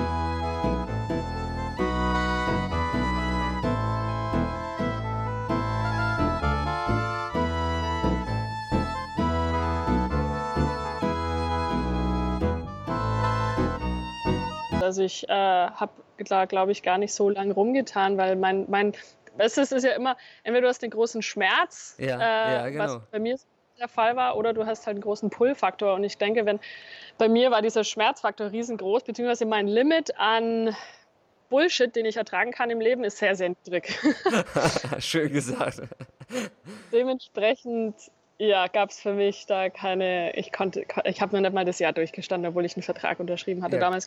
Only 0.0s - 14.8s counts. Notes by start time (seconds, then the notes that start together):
Already playing: E2 B3 E4 G#4 B4 G#5
0.42 B3 E4 G#4
0.63 B1 C3 E3 A3 B3 E4 G#4
0.86 A1 B3 C4 A4 A5
1.09 E1 C3 E3 A3 B3 C4 E4 A4
1.35 A4
1.57 C5
1.77 B1 B2 F#3 B3 D#4 F#4 B4 D#5 B5
2.14 B4 D#5 F#5
2.47 F#1 B2 D3 G#3 B3 D#4 E4 F#4
2.70 E2 D4 E4 G#4 B4 D5 B5
2.93 B1 B2 D3 G#3 B3 D4 E4 G#4
3.17 E5
3.41 D5
3.62 A1 C3 E3 A3 B3 C4 E4 A4 C5 A5
4.09 G#5
4.32 E1 C3 E3 A3 B3 C4 E4 A4
4.55 A5
4.77 A1 C3 E3 A3 B3 C4 E4 A4 E5
5.04 A4
5.26 B4
5.48 A1 C3 E3 A3 B3 C4 E4 A4 C5 A5
5.84 F5
5.91 G#5
5.98 F5
6.18 E1 D3 A3 B3 C4 D4 F4 A4 E5
6.39 D2 D4 F4 A4 D5 F5 G#5
6.65 F4 A4 D5
6.87 A1 D3 A3 D4 F4 A4 A5
7.32 E2 E3 A3 B3 E4 A4 B4 B5
7.82 E4 A4
8.02 B1 E3 A3 B3 C4 E4 A4
8.25 A1 C4 E4 A4 A5
8.71 E1 E3 A3 C4 E4 A4 E5
8.94 C5
9.16 E2 E3 A3 B3 E4 B4 B5
9.52 B3 E4 G#4
9.62 A5
9.86 B1 D3 A3 B3 E4 F4 A4
10.09 D2 A3 B3 D4 F4 A4 A5
10.32 A4
10.55 D2 D3 A3 B3 D4 F4 A4
10.67 B4
10.76 A4
10.80 D2
10.84 G#4
10.94 A4
11.01 E2 B2 E3 G#3 B3 E4 G#4 B4 G#5
11.49 E4 G#4 B4
11.70 B1 B2 E3 G#3 B3 E4 G#4
11.93 G#5
12.40 E2 B2 E3 G#3 B3 E4 G#4 B4
12.65 G1 D5
12.86 A1 C3 E3 A3 B3 C4 E4 A4 B4 C5 E5 A5
13.23 C5 E5 A5
13.56 E1 B2 F#3 B3 C4 D#4 F#4 A4 G#5
13.79 B1 B3 D#4 F#4 A#5
14.25 F#1 B2 F#3 B3 D#4 F#4 B4
14.51 D#5
14.71 E2 B2 E3 G#3 B3 E4 B4 E5 G#5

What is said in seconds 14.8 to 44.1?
Also ich äh, habe da, glaube ich, gar nicht so lange rumgetan, weil mein, mein es ist, ist ja immer, entweder du hast den großen Schmerz, ja, äh, ja, genau. was bei mir der Fall war, oder du hast halt einen großen Pull-Faktor. Und ich denke, wenn bei mir war dieser Schmerzfaktor riesengroß, beziehungsweise mein Limit an Bullshit, den ich ertragen kann im Leben, ist sehr, sehr niedrig. Schön gesagt. Dementsprechend ja, gab es für mich da keine, ich konnte, ich habe mir nicht mal das Jahr durchgestanden, obwohl ich einen Vertrag unterschrieben hatte ja. damals.